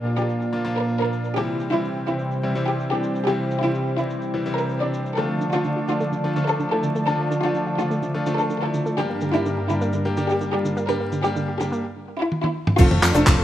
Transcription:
Already playing: analog synth pad A#2 A#3 F4 D5 F5, grand piano F3 A#3 D4 F4
0.17 grand piano F3 A#3 D4 F4, violin section G4, cabasa
0.29 cabasa
0.42 cabasa
0.53 grand piano F3 A#3 D4 F4
0.65 grand piano F3 A#3 D4 F4, cabasa
0.77 violin section A#4, cabasa
0.89 cabasa
1.00 grand piano F3 A#3 D4 F4, violin section A#4
1.13 cabasa
1.24 cabasa
1.36 analog synth pad C3 G3 E4 C5 G5, grand piano E3 G3 C4 E4, violin section G4, cabasa
1.60 cabasa
1.72 grand piano E3 G3 C4 E4, violin section E4, cabasa
1.85 cabasa
2.08 grand piano E3 G3 C4 E4, violin section E4, cabasa
2.19 cabasa
2.31 cabasa
2.43 grand piano E3 G3 C4 E4
2.55 grand piano E3 G3 C4 E4, cabasa
2.67 violin section G4, cabasa
2.80 cabasa
2.91 grand piano E3 G3 C4 D4, violin section G4
3.03 cabasa
3.15 cabasa
3.27 grand piano E3 G3 C4 E4, violin section G4, cabasa
3.51 cabasa
3.62 grand piano E3 G3 C4 E4, violin section E4, cabasa
3.75 cabasa
3.98 grand piano E3 G3 C4 E4, violin section E4, cabasa
4.10 cabasa
4.22 cabasa
4.34 grand piano E3 G3 C4 E4
4.46 grand piano E3 G3 C4 E4, cabasa
4.58 violin section A#4, cabasa
4.69 cabasa
4.81 grand piano E3 G3 C4 D4, violin section D5
4.94 cabasa
5.06 cabasa
5.16 analog synth pad D3 F3 A3 D5 A5, synth arpeggio sound D3, grand piano F3 A3 D4 F4, violin section A4, cabasa
5.29 synth arpeggio sound A3
5.41 synth arpeggio sound D3, cabasa
5.52 grand piano F3 A3 D4 F4, synth arpeggio sound D4, violin section F4, cabasa
5.64 synth arpeggio sound D3, cabasa
5.76 synth arpeggio sound F4
5.88 synth arpeggio sound D3, grand piano F3 A3 D4 F4, violin section F4, cabasa
6.00 synth arpeggio sound A3, cabasa
6.12 synth arpeggio sound D3, cabasa
6.24 grand piano F3 A3 D4 F4, synth arpeggio sound A3
6.36 synth arpeggio sound D3, grand piano F3 A3 D4 F4, cabasa
6.48 synth arpeggio sound D4, violin section A4, cabasa
6.60 synth arpeggio sound D3, cabasa
6.72 grand piano F3 A3 D4 E4, synth arpeggio sound F4, violin section A4
6.83 synth arpeggio sound D3, cabasa
6.95 synth arpeggio sound A3, cabasa
7.07 synth arpeggio sound D3, grand piano F3 A3 D4 F4, violin section A4, cabasa
7.19 synth arpeggio sound A3
7.31 synth arpeggio sound D3, cabasa
7.43 grand piano F3 A3 D4 F4, synth arpeggio sound D4, violin section F4, cabasa
7.55 synth arpeggio sound D3, cabasa
7.67 synth arpeggio sound F4
7.79 synth arpeggio sound D3, grand piano F3 A3 D4 F4, violin section F4, cabasa
7.91 synth arpeggio sound A3, cabasa
8.02 synth arpeggio sound D3, cabasa
8.14 grand piano F3 A3 D4 F4, synth arpeggio sound A3
8.26 synth arpeggio sound D3, grand piano F3 A3 D4 F4, cabasa
8.38 synth arpeggio sound D4, violin section A4, cabasa
8.50 synth arpeggio sound D3, cabasa
8.62 grand piano F3 A3 D4 E4, synth arpeggio sound F4, violin section A4
8.74 synth arpeggio sound D3, cabasa
8.86 synth arpeggio sound A3, cabasa
8.98 analog synth pad G2 G3 D4 A#4, synth arpeggio sound D3, grand piano G3 A#3 D4 G4, violin section G4, cabasa
9.10 synth arpeggio sound A#3
9.21 synth arpeggio sound D3, cabasa
9.33 grand piano G3 A#3 D4 G4, synth arpeggio sound D4, violin section E4, cabasa
9.46 synth arpeggio sound D3, cabasa
9.58 synth arpeggio sound G4
9.69 synth arpeggio sound D3, grand piano G3 A#3 D4 G4, violin section E4, cabasa
9.81 synth arpeggio sound A#3, cabasa
9.93 synth arpeggio sound D3, cabasa
10.05 grand piano G3 A#3 D4 G4, synth arpeggio sound A#3
10.17 synth arpeggio sound D3, grand piano G3 A#3 D4 G4, cabasa
10.29 synth arpeggio sound D4, violin section G4, cabasa
10.41 synth arpeggio sound D3, cabasa
10.53 grand piano G3 A#3 D4 F4, synth arpeggio sound G4, violin section G4
10.65 synth arpeggio sound D3, cabasa
10.77 synth arpeggio sound A#3, cabasa
10.88 synth arpeggio sound D3, grand piano G3 A#3 D4 G4, violin section A#4, cabasa
11.01 synth arpeggio sound A#3
11.12 synth arpeggio sound D3, cabasa
11.24 grand piano G3 A#3 D4 G4, synth arpeggio sound D4, violin section G4, cabasa
11.36 synth arpeggio sound D3, cabasa
11.48 synth arpeggio sound G4
11.60 synth arpeggio sound D3, grand piano G3 A#3 D4 G4, violin section G4, cabasa
11.72 synth arpeggio sound A#3, cabasa
12.19 violin section E4
12.32 high tom
12.43 violin section E4, high tom
12.67 mid tom
12.78 analog synth bass F1, synth arpeggio sound F3, grand piano A3 C4 F4 A4, violin section F4, analog synth pad F4 A4 C5 A5, kick, closed hi-hat, crash, cabasa
12.91 analog synth bass F1, synth arpeggio sound C4, high tom
13.03 analog synth bass F2, synth arpeggio sound F3, clap, open hi-hat, cabasa
13.14 analog synth bass F1, grand piano A3 C4 F4 A4, violin section D4, synth arpeggio sound F4, closed hi-hat, cabasa
13.27 analog synth bass F1, synth arpeggio sound F3, kick, clap, closed hi-hat, cabasa
13.38 analog synth bass F1, synth arpeggio sound A4

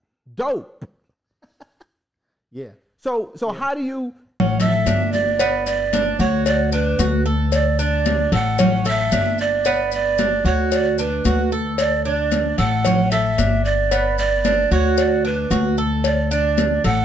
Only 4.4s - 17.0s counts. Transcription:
Already playing: upright bass A1, cuban tres C#4, pan flute F#5
4.60 cuban tres A4, pan flute E5, cowbell, high conga, low conga, maracas
4.86 upright bass G1, cuban tres D4, cowbell, high conga, maracas
5.13 pan flute D5, high conga, maracas
5.39 cuban tres B3, cowbell, high conga, maracas
5.66 pan flute D5, high conga, maracas
5.93 cuban tres D4, cowbell, high conga, maracas
6.19 upright bass D2, cuban tres F#4, pan flute C#5, high conga, maracas
6.46 pan flute D5, cowbell, high conga, maracas
6.72 cuban tres D4, pan flute B4, high conga, maracas
6.99 upright bass D2, cuban tres F#4, cowbell, high conga, maracas
7.26 cuban tres A4, maracas
7.52 pan flute D5, cowbell, high conga, maracas
7.79 cuban tres D4, pan flute D5, high conga, maracas
8.06 cowbell, high conga, maracas
8.32 upright bass A1, cuban tres A4, pan flute F#5, cowbell, maracas
8.58 cuban tres C#4, cowbell, high conga, low conga, maracas
8.85 cuban tres A4, pan flute E5, cowbell, high conga, maracas
9.12 upright bass G1, cuban tres D4, cowbell, high conga, maracas
9.38 pan flute D5, maracas
9.65 cuban tres B3, cowbell, high conga, maracas
9.92 pan flute D5, high conga, maracas
10.18 cuban tres D4, cowbell, high conga, maracas
10.45 upright bass D2, cuban tres F#4, pan flute C#5, high conga, maracas
10.71 pan flute D5, cowbell, high conga, maracas
10.98 cuban tres D4, pan flute B4, high conga, maracas
11.25 upright bass D2, cuban tres F#4, cowbell, high conga, maracas
11.52 cuban tres A4, maracas
11.78 pan flute D5, cowbell, high conga, maracas
12.05 cuban tres D4, pan flute D5, high conga
12.32 cowbell, high conga, maracas
12.58 upright bass A1, cuban tres A4, pan flute F#5, cowbell, maracas
12.85 cuban tres C#4, cowbell, high conga, low conga, maracas
13.11 cuban tres A4, pan flute E5, cowbell, high conga, maracas
13.38 upright bass G1, cuban tres D4, cowbell, high conga, maracas
13.65 pan flute D5, maracas
13.91 cuban tres B3, cowbell, high conga, maracas
14.18 pan flute D5, high conga, maracas
14.44 cuban tres D4, cowbell, high conga, maracas
14.71 upright bass D2, cuban tres F#4, pan flute C#5, high conga, maracas
14.97 pan flute D5, cowbell, high conga, maracas
15.25 cuban tres D4, pan flute B4, high conga
15.51 upright bass D2, cuban tres F#4, cowbell, high conga, maracas
15.78 cuban tres A4, maracas
16.04 pan flute D5, cowbell, high conga, maracas
16.31 cuban tres D4, pan flute D5, high conga, maracas
16.58 cowbell, high conga, maracas
16.84 upright bass A1, cuban tres A4, pan flute F#5, cowbell, maracas

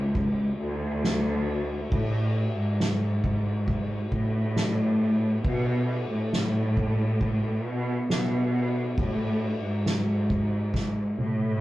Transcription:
Already playing: cello section C#2
0.15 kick, ride
0.59 cello section D2, ride
0.81 ride
1.03 snare, ride
1.47 ride
1.70 ride
1.92 cello section A2, kick, ride
2.35 ride
2.57 cello section G#2
2.79 snare, ride
3.24 kick, ride
3.67 kick, ride
4.12 cello section A2, kick, ride
4.34 ride
4.56 snare, ride
5.00 ride
5.44 cello section B2, kick, ride
5.88 ride
6.11 cello section A2
6.32 snare, ride
6.77 kick, ride
7.20 kick, ride
7.65 cello section B2, ride
8.09 cello section B2, snare, ride
8.53 ride
8.76 ride
8.97 cello section A2, kick, ride
9.41 ride
9.64 cello section G#2
9.85 snare, ride
10.30 kick, ride
10.74 kick, snare
11.18 cello section A2, high tom

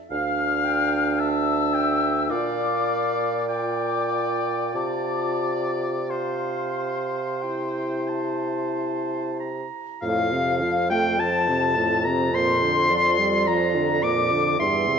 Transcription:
0.10 bassoon D2, french horn D4, clarinet F5, oboe F5, flute F6
0.65 clarinet G5
1.19 oboe E5, clarinet A5, flute E6
1.74 clarinet G5
2.30 bassoon A#2, french horn F4, oboe D5, clarinet F5, flute D6
3.48 oboe D5, clarinet G5, flute D6
4.75 bassoon C3, oboe D5, clarinet A5, flute D6
6.09 oboe C5, clarinet F5, flute C6
7.42 french horn E4, clarinet G5
8.08 clarinet A5
9.40 clarinet A#5
10.02 bassoon F2, french horn A2, oboe F5, flute F5
10.32 french horn C3
10.62 french horn F3
10.90 french horn A3, oboe G5, flute G5
11.19 french horn F3, oboe A5, flute A5
11.49 french horn C3
11.77 french horn A2
12.04 french horn C3, oboe A#5, flute A#5
12.34 french horn A#2, clarinet C5, flute C6, oboe C6
12.62 french horn D3
12.91 french horn F3, clarinet D5
13.19 french horn G3
13.47 french horn F3, oboe A#5, flute A#5
13.75 french horn D3
14.03 french horn A#2, flute D6, oboe D6
14.32 french horn D3
14.60 bassoon E2, french horn G2, clarinet E5, flute C6, oboe C6
14.88 french horn C3

